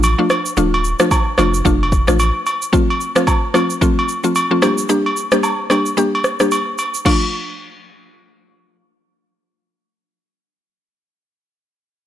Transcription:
Already playing: A1
0.03 high agogo, shaker
0.18 F3 A3 D4 F4
0.30 cross-stick, high agogo, shaker
0.46 shaker
0.57 D1 F3 A3 D4 F4, shaker
0.74 high agogo
0.84 shaker
1.00 F3 A3 D4 F4, cross-stick, shaker
1.11 kick, high agogo, low woodblock, shaker
1.38 F1 F3 A3 D4 F4, cross-stick, high agogo, shaker
1.54 shaker
1.65 F1 F3 A3 D4 F4, kick, shaker
1.83 high agogo
1.92 kick, shaker
2.07 A1 F3 A3 D4 F4, cross-stick, shaker
2.19 high agogo, shaker
2.46 high agogo, shaker
2.62 shaker
2.73 F3 A3 C4 F4, kick, shaker
2.90 high agogo
3.01 shaker
3.15 F3 A3 C4 F4, cross-stick, shaker
3.27 kick, high agogo, low woodblock, shaker
3.54 F3 A3 C4 F4, cross-stick, high agogo, shaker
3.70 shaker
3.81 F3 A3 C4 F4, kick, shaker
3.99 high agogo
4.09 shaker
4.24 F3 A3 C4 F4, shaker
4.35 high agogo, shaker
4.51 F3 A3 C4 F4
4.62 G3 A#3 D4 G4, cross-stick, high agogo, shaker
4.78 shaker
4.89 G3 A#3 D4 G4, shaker
5.06 high agogo
5.17 shaker
5.32 G3 A#3 D4 G4, cross-stick, shaker
5.43 high agogo, low woodblock, shaker
5.70 G3 A#3 D4 G4, cross-stick, high agogo, shaker
5.86 shaker
5.97 G3 A#3 D4 G4, shaker
6.15 high agogo
6.24 cross-stick, shaker
6.40 G3 A#3 D4 G4, cross-stick, shaker
6.51 high agogo, shaker
6.78 high agogo, shaker
6.94 shaker
7.05 F3 A3 D4 F4, kick, crash, high agogo

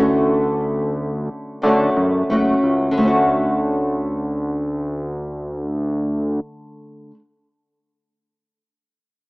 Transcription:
Already playing: D2 C#4 F#4
0.00 D3 A3
1.62 D3 A3 C#4 F#4
1.97 F#2
2.30 F#1 A3 C#4 F#4
2.63 C#2
2.91 D3
2.98 D2 A3
3.03 C#4
3.07 F#4

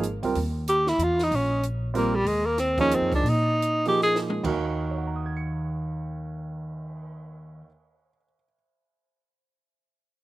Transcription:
Already playing: G#1
0.03 closed hi-hat
0.23 C#2 G3 C4 F4 A#4, open hi-hat
0.35 D#2, open hi-hat
0.67 G4, closed hi-hat
0.87 E4, snare
0.98 E2, closed hi-hat
1.03 F4
1.19 snare, open hi-hat
1.23 D#4
1.31 A#1, open hi-hat
1.36 C#4
1.63 closed hi-hat
1.94 G3 A#3 C4 F4 A#4, open hi-hat
2.15 G3
2.25 D#2 G#3, open hi-hat
2.45 A#3
2.58 C4, snare, closed hi-hat
2.78 F3 A#3 C#4 D#4 G#4, kick, open hi-hat
2.91 closed hi-hat
2.96 C4
3.01 F2
3.12 C#2 D4, kick, open hi-hat
3.23 A#2, open hi-hat
3.30 D#4
3.62 closed hi-hat
3.85 F3 A#3 D#4 G4 G#4, open hi-hat
4.01 G#4, snare
4.15 snare
4.30 mid tom
4.43 D#2 D#3 A#3 F#4 A#4, kick, crash
4.72 cymbal swell
4.91 C#5
4.98 F#5
5.07 A#5
5.16 D#6
5.26 G#6
5.37 C#7

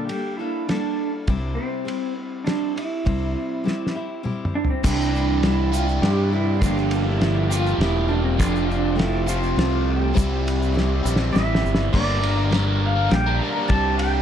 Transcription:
0.05 G3 G4, ride
0.10 A#3 D4 A4
0.37 A#3 D4 E4 A4
0.41 G3
0.67 G3 A#3 D4 A4, snare, ride
1.27 C2 C3 G3 C4 E4 G4, kick, ride
1.55 C4
1.85 G3 C4 E4 G4, ride
2.44 G3 C4 D4 E4 G4, snare, ride
2.76 C4 E4 G4, ride
3.05 C2 C3 G3 C4 E4 G4, kick, ride
3.64 G3 C4 E4 G4, snare
3.87 snare
3.95 C4 E4 G4
4.23 G3 C4 E4 G4, mid tom
4.45 mid tom
4.55 D4
4.65 floor tom
4.70 C4
4.83 C2 C3 E3 G3 D4 E4 G4 D5 C6, kick, crash, shaker
5.02 shaker
5.13 D4, shaker
5.43 G3 D4 E4 G4, snare, ride
5.72 C3 E3 G3 E4 F4 G4, shaker
5.89 shaker
6.02 G2 G3 D4 E4 G4, snare, ride
6.32 D4 E4 G4
6.61 G1 G2 D3 F3 G3 A#3 D4 F4 G4 G5 A#5, kick, ride, shaker
6.65 G4
6.78 shaker
6.91 ride, shaker
7.09 E4
7.21 F3 A#3 F4 G4, snare, ride
7.50 G2 D3 G3 A#3 D4 F4 G4, shaker
7.67 shaker
7.78 E1 F3 A#3 E4, snare, ride
7.83 F4 G4
8.08 F3 A#3 D4 F4 G4
8.23 C4
8.38 F1 F2 C3 F3 A3 C4 D4 F4 G4, kick, ride, shaker
8.42 A5
8.56 shaker
8.70 D4, shaker
8.95 A3 C4 E4 F4 G4, ride
9.00 snare
9.26 F2 C3 F3 A3 C4 F4 G4, shaker
9.43 shaker
9.57 C2 A3 C4 F4 G4, snare, ride
9.89 G4
10.13 C2 C3 E3 G3 C4 E4 G4, kick, shaker
10.17 E4 E5 C6, ride
10.47 ride, shaker
10.63 shaker
10.72 G3 C4 E4 G4
10.77 snare
11.03 A#1 C3 E3 G3 C4 E4, shaker
11.16 snare
11.32 A1 G3 C4 E4 G4 E5, shaker
11.36 snare
11.55 snare
11.65 G1, shaker
11.75 snare
11.92 G1 G2 D3 G3 A#3 D4 G4 A#4 D5, kick, crash
12.21 G3 A#3 D4 A#4, ride
12.50 G2 D3 G3 A#3 D4 G4, snare, ride
12.54 D4 A#4
12.66 G3 A#3 D4 A#4
12.86 F5
12.95 G3 A#3 D4 A#4
13.08 A#1 G3 A#3 D4 G4 G5, muted overdriven electric guitar stroke, snare, ride
13.26 G3 A#3 D4 A#4
13.39 G3 A#3 A#5
13.44 D4 A#4
13.56 G3 A#3 D4 A#4
13.68 C2 C3 G3 C4 D4 G4 D5 A5, kick, ride
13.72 G3 C4 D4 G4
13.98 G3 G5, ride
14.02 C4 D4 G4

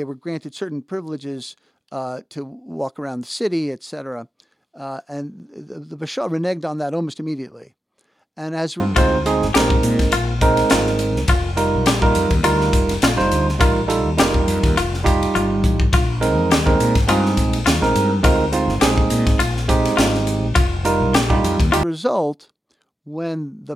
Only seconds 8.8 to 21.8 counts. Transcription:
Already playing: G2
8.96 D2 G#3 C4 D#4 F4 C5, kick, hi-hat pedal, ride
9.26 G#3 C4 D#4 G#4, hi-hat pedal, ride
9.42 G#1, snare
9.54 A#1 G#3 C4 D#4 G4 A#4, snare, hi-hat pedal, ride
9.70 kick
9.83 A#2, hi-hat pedal, ride
9.99 G#1, kick, snare, ride
10.12 A#1 F4, hi-hat pedal, ride
10.41 G#3 C4 D#4 A#4, kick, hi-hat pedal, ride
10.57 snare, ride
10.70 G#1 F4, snare, hi-hat pedal, ride
10.87 snare
10.99 hi-hat pedal, ride
11.16 C2, snare
11.28 F1 F4, kick, hi-hat pedal, ride
11.57 G3 D#4 F4 A#4, hi-hat pedal, ride
11.75 C2
11.86 A#1 G4, snare, hi-hat pedal, ride
12.02 G3 D#4 F4 A#4, kick
12.15 F2, hi-hat pedal, ride
12.30 D#2, kick, ride
12.43 D2 G3 D#4 F4 A#4, hi-hat pedal, ride
12.61 snare
12.73 F1, kick, hi-hat pedal, ride
12.89 snare, ride
13.02 A#1 F4, snare, hi-hat pedal, ride
13.17 F1 G3 D#4 F4 C5, snare
13.31 D2, hi-hat pedal, ride
13.49 snare
13.59 A1 G3 D#4 F4 A#4, kick, hi-hat pedal, ride
13.88 G3 D#4 F4 A4, hi-hat pedal, ride
14.06 D#2
14.18 F1 G3 D#4 F4 G4 A#4, snare, hi-hat pedal, ride
14.34 kick
14.47 F2, hi-hat pedal, ride
14.63 D#2, kick, snare, ride
14.77 F1 F4, hi-hat pedal, ride
14.94 snare
15.04 G3 D#4 F4 G4, kick, hi-hat pedal, ride
15.23 ride
15.35 G1 F4, hi-hat pedal, high tom
15.64 A1, kick, hi-hat pedal
15.80 kick
15.93 A#1 F4, kick, hi-hat pedal, ride
16.21 G#3 C4 D#4 A#4, hi-hat pedal, ride
16.38 F2
16.51 D#2 G4, snare, hi-hat pedal, ride
16.66 G#3 C4 D#4 A#4, kick
16.80 A#2, hi-hat pedal, ride
16.95 G#1, kick, snare, ride
17.08 G2 G#3 C4 D#4 F4 G#4, hi-hat pedal, ride
17.26 snare
17.37 A#1, kick, hi-hat pedal, ride
17.53 ride
17.66 D#2 F4, snare, hi-hat pedal, ride
17.81 A#1 G#3 C4 D#4 A#4, snare
17.95 G2, hi-hat pedal, ride
18.23 D2 G#3 C4 D#4 F4 A#4, kick, hi-hat pedal, ride
18.52 G#3 C4 D#4 F4, hi-hat pedal, ride
18.68 G#1, snare
18.81 A#1 G#3 C4 D#4 G4 G#4, snare, hi-hat pedal, ride
18.98 kick
19.10 A#2, hi-hat pedal, ride
19.27 G#1, kick, snare, ride
19.39 A#1 F4, hi-hat pedal, ride
19.57 snare
19.68 G#3 C4 D#4 G4, kick, hi-hat pedal, ride
19.85 snare, ride
19.97 G#1 F4, snare, hi-hat pedal, ride
20.15 snare
20.27 hi-hat pedal, ride
20.43 A#1
20.55 F1 F4, kick, hi-hat pedal, ride
20.85 G3 D#4 F4 A#4, hi-hat pedal, ride
21.00 C2
21.14 A#1 G4, snare, hi-hat pedal, ride
21.29 G3 D#4 F4 G4, kick
21.44 F2, hi-hat pedal, ride
21.60 D#2, kick, ride
21.72 D2 G3 D#4 F4 G4, hi-hat pedal, ride

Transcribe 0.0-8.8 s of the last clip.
were granted certain privileges uh, to walk around the city, etc. Uh, and the, the Bashaw reneged on that almost immediately. And as a